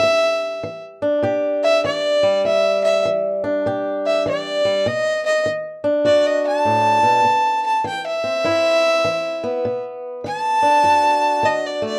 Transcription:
Already playing: G4 E5
0.03 E2
0.63 E3
1.02 D4
1.23 B2 G4
1.63 E5
1.84 E3 D5
2.23 G3
2.45 E2 E5
2.84 E5
3.05 E3
3.44 D4
3.66 B2 G4
4.06 E5
4.26 E3 D5
4.65 G3
4.86 B2 D#5
5.26 D#5
5.46 D#3
5.84 D4
6.05 F#2 F#4 D5
6.26 D#5
6.47 A5
6.65 A2
7.03 B2
7.25 C3
7.66 A5
7.84 E3 G5
8.07 E5
8.24 C4
8.44 G2 E4
9.04 E3
9.44 B3
9.65 B2
10.24 D#3 A5
10.62 D4
10.84 F#2 F#4
11.43 D#3 D#5
11.66 D5
11.82 A3 D5

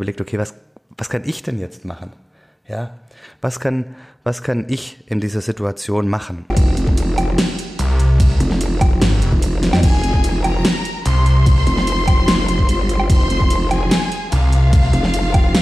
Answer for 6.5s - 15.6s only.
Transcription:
6.57 F1, kick, closed hi-hat, crash
6.77 F1, closed hi-hat
6.87 kick
6.97 closed hi-hat, crash
7.18 closed hi-hat, low woodblock
7.38 snare, closed hi-hat, crash
7.59 closed hi-hat
7.79 C2, closed hi-hat, crash
8.00 closed hi-hat
8.20 kick, closed hi-hat, crash
8.40 F1, closed hi-hat
8.51 snare
8.61 closed hi-hat, crash
8.81 kick, closed hi-hat, low woodblock
9.02 G#1, snare, closed hi-hat, crash
9.22 F1, closed hi-hat
9.32 F1, kick
9.42 closed hi-hat, crash
9.63 snare, closed hi-hat
9.73 F2, snare, low woodblock
9.83 F1 G#4 G#5, kick, closed hi-hat, crash
10.04 F1, closed hi-hat
10.14 kick
10.24 closed hi-hat, crash
10.44 A#4 A#5, closed hi-hat, low woodblock
10.65 snare, closed hi-hat, crash
10.85 closed hi-hat
11.06 C2 C5 C6, closed hi-hat, crash
11.26 closed hi-hat
11.46 kick, closed hi-hat, crash
11.67 F1, closed hi-hat
11.77 snare
11.87 closed hi-hat, crash
12.08 kick, closed hi-hat, low woodblock
12.28 F1, snare, closed hi-hat, crash
12.48 closed hi-hat
12.59 kick
12.69 G1, closed hi-hat, crash
12.89 closed hi-hat
13.00 low woodblock
13.10 F1 C5 C6, kick, closed hi-hat, crash
13.30 F1, closed hi-hat
13.40 kick
13.50 closed hi-hat, crash
13.71 G#4 G#5, closed hi-hat, low woodblock
13.91 snare, closed hi-hat, crash
14.12 closed hi-hat
14.32 C2 F4 F5, closed hi-hat, crash
14.52 closed hi-hat
14.73 kick, closed hi-hat, crash
14.93 F1, closed hi-hat
15.04 snare
15.14 closed hi-hat, crash
15.34 kick, closed hi-hat, low woodblock
15.55 snare, closed hi-hat, crash

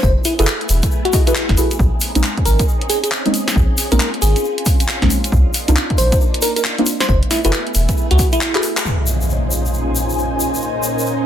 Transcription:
0.03 F#1 A3 B3 E4 G#4 C5, kick, shaker
0.25 E4, open hi-hat, shaker
0.39 F#1 E4 F#4 G#4 A4 B4, closed hi-hat, shaker
0.47 clap
0.61 closed hi-hat
0.69 E1, open hi-hat, shaker
0.82 kick, closed hi-hat, shaker
0.91 shaker
1.05 F#4, closed hi-hat
1.13 E4 F#4 G#4 A4 D#5, kick, open hi-hat, shaker
1.27 E4 F#4 G#4 A4 B4, closed hi-hat, shaker
1.35 clap, shaker
1.49 F#1, kick, snare, closed hi-hat
1.57 E4 F#4 G#4 A4 B4, open hi-hat, shaker
1.71 closed hi-hat, shaker
1.79 A#1 C4 C#4 D#4 G#4, kick, shaker
2.01 open hi-hat, shaker
2.15 A#1 G#3 A#3 C4 C#4 D#4, closed hi-hat, shaker
2.23 clap, shaker
2.37 kick, closed hi-hat
2.45 G#1 A#4, open hi-hat, shaker
2.59 kick, closed hi-hat, shaker
2.68 shaker
2.81 closed hi-hat
2.89 G#4, open hi-hat, shaker
3.03 G#4, closed hi-hat, shaker
3.12 clap, shaker
3.26 G#3 A#3 C4 C#4 D#4, closed hi-hat
3.34 open hi-hat, shaker
3.48 snare, closed hi-hat, shaker
3.56 A#1 F4, kick, shaker
3.78 open hi-hat, shaker
3.91 A#1 G#3 A#3 C4 C#4 D#4 A#4, closed hi-hat, shaker
4.00 clap, shaker
4.14 closed hi-hat
4.22 G#1 G#4, open hi-hat, shaker
4.36 closed hi-hat, shaker
4.44 shaker
4.58 closed hi-hat
4.66 kick, open hi-hat, shaker
4.80 closed hi-hat, shaker
4.88 clap, shaker
5.02 A#1 G#3 A#3 C4 C#4 D#4, kick, snare, closed hi-hat
5.10 open hi-hat, shaker
5.24 closed hi-hat, shaker
5.32 C2 A#3 D4 D#4, kick, shaker
5.54 open hi-hat, shaker
5.68 C2 A#3 C4 D4 D#4 F4, closed hi-hat, shaker
5.76 clap, shaker
5.90 kick, closed hi-hat
5.98 A#1 C5, open hi-hat, shaker
6.12 kick, closed hi-hat, shaker
6.21 shaker
6.34 closed hi-hat
6.42 A#4, open hi-hat, shaker
6.56 A#4, closed hi-hat, shaker
6.64 clap
6.78 A#3 C4 D4 D#4 F4, closed hi-hat
6.86 open hi-hat, shaker
7.00 C5, snare, closed hi-hat, shaker
7.08 F#1 A3 B3 E4 G#4 C5, kick, shaker
7.23 closed hi-hat
7.31 E4, snare, open hi-hat, shaker
7.44 F#1 E4 F#4 G#4 A4 B4, closed hi-hat, shaker
7.53 clap, shaker
7.67 closed hi-hat
7.75 E1, open hi-hat, shaker
7.89 kick, closed hi-hat, shaker
7.97 shaker
8.11 C#2 F#4, closed hi-hat
8.19 kick, open hi-hat, shaker
8.32 E4, closed hi-hat, shaker
8.41 clap, shaker
8.55 E4 F#4 G#4 A4 B4, clap, closed hi-hat
8.63 open hi-hat, shaker
8.77 clap, closed hi-hat, shaker
8.85 A#2 C#4 D#4 F4 G#4 C5, impact, shaker
8.92 A#4
9.05 G#5, shaker
9.21 shaker
9.30 shaker
9.51 shaker
9.65 D#5, shaker
9.73 C5, shaker
9.95 shaker
10.09 shaker
10.18 shaker
10.40 shaker
10.54 shaker
10.62 A#4, shaker
10.83 shaker
10.99 shaker
11.06 shaker

